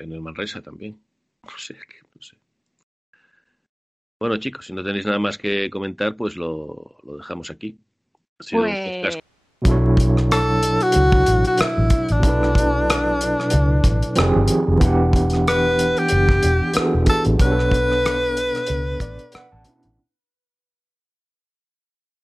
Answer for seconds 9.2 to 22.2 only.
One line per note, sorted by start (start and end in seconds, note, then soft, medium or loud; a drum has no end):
9.62 10.76 B1 medium
9.62 12.18 B2 medium
9.62 12.18 F#3 medium
9.62 12.19 D4 medium
9.62 kick loud
9.62 closed hi-hat medium
9.68 12.20 E4 medium
9.68 12.21 A4 medium
9.68 12.22 C#5 medium
9.97 kick medium
9.97 closed hi-hat medium
10.17 cross-stick soft
10.31 10.84 A4 medium
10.31 cross-stick medium
10.31 closed hi-hat medium
10.63 closed hi-hat medium
10.80 11.46 F#4 medium
10.80 closed hi-hat soft
10.92 11.24 C#2 medium
10.92 closed hi-hat medium
11.12 kick medium
11.26 11.43 A1 medium
11.26 closed hi-hat medium
11.45 11.62 F#4 medium
11.45 closed hi-hat soft
11.58 12.14 E4 medium
11.58 muted fingered electric bass stroke soft
11.58 cross-stick loud
11.58 closed hi-hat medium
11.78 11.90 A1 medium
11.90 kick medium
11.90 closed hi-hat medium
12.08 12.22 A1 medium
12.08 14.51 D4 medium
12.08 closed hi-hat soft
12.20 14.11 B2 medium
12.20 14.12 F#3 soft
12.20 14.13 D4 medium
12.20 kick loud
12.24 13.34 B1 medium
12.24 14.14 E4 soft
12.24 14.15 A4 medium
12.24 closed hi-hat medium
12.29 14.16 B4 medium
12.43 cross-stick soft
12.55 kick medium
12.55 closed hi-hat medium
12.90 cross-stick loud
12.90 closed hi-hat medium
13.21 closed hi-hat medium
13.40 cross-stick soft
13.50 13.82 C#2 medium
13.50 closed hi-hat medium
13.84 14.00 A1 medium
13.84 kick medium
13.84 closed hi-hat medium
14.02 closed hi-hat soft
14.15 14.33 F1 medium
14.15 14.82 D#3 medium
14.15 14.81 F3 medium
14.15 14.81 C4 medium
14.15 14.83 G4 medium
14.15 cross-stick loud
14.15 closed hi-hat medium
14.20 14.83 G#4 medium
14.36 14.48 G1 medium
14.48 closed hi-hat medium
14.68 14.80 F1 medium
14.77 16.69 E3 medium
14.77 16.70 B3 medium
14.77 kick loud
14.77 closed hi-hat medium
14.82 15.92 E1 loud
14.82 16.71 D4 medium
14.82 16.73 F#5 medium
14.87 16.74 G4 medium
15.13 kick medium
15.13 closed hi-hat medium
15.30 cross-stick soft
15.30 closed hi-hat soft
15.47 16.00 B4 medium
15.47 cross-stick loud
15.47 closed hi-hat medium
15.79 closed hi-hat medium
15.97 16.76 G4 medium
15.97 closed hi-hat soft
16.08 16.40 F#1 medium
16.08 closed hi-hat medium
16.29 kick medium
16.29 cross-stick soft
16.43 16.59 E1 medium
16.43 closed hi-hat medium
16.74 17.39 E3 medium
16.74 17.37 B3 soft
16.74 17.40 D4 soft
16.74 muted fingered electric bass stroke soft
16.74 cross-stick loud
16.74 closed hi-hat medium
16.78 17.41 F#4 soft
16.78 16.84 G#4 medium
16.85 17.45 A4 medium
16.94 17.06 E1 medium
17.06 17.23 A4 medium
17.06 kick medium
17.06 closed hi-hat medium
17.24 17.39 A1 medium
17.24 closed hi-hat soft
17.36 19.59 B2 medium
17.36 19.61 B3 medium
17.36 kick loud
17.36 closed hi-hat medium
17.40 18.50 B1 medium
17.40 19.63 D4 medium
17.40 19.62 B4 loud
17.40 19.62 C#5 medium
17.45 17.50 G4 soft
17.52 19.67 A4 medium
17.59 cross-stick soft
17.71 kick medium
17.71 closed hi-hat medium
17.91 cross-stick soft
18.06 cross-stick loud
18.06 closed hi-hat medium
18.37 closed hi-hat medium
18.55 cross-stick soft
18.55 closed hi-hat soft
18.67 18.98 C#2 medium
18.67 closed hi-hat medium
19.00 19.17 A1 medium
19.00 19.31 D5 medium
19.00 kick medium
19.00 closed hi-hat medium
19.19 closed hi-hat soft
19.32 19.50 F#5 medium
19.32 muted fingered electric bass stroke soft
19.32 cross-stick medium
19.32 closed hi-hat medium
19.52 19.65 A1 medium
19.52 19.95 A5 medium
19.64 19.97 B2 medium
19.64 19.98 B3 medium
19.64 19.98 C#4 medium
19.64 19.99 D4 soft
19.64 closed hi-hat medium
19.69 19.99 E4 medium
19.83 19.97 A1 medium
19.83 closed hi-hat soft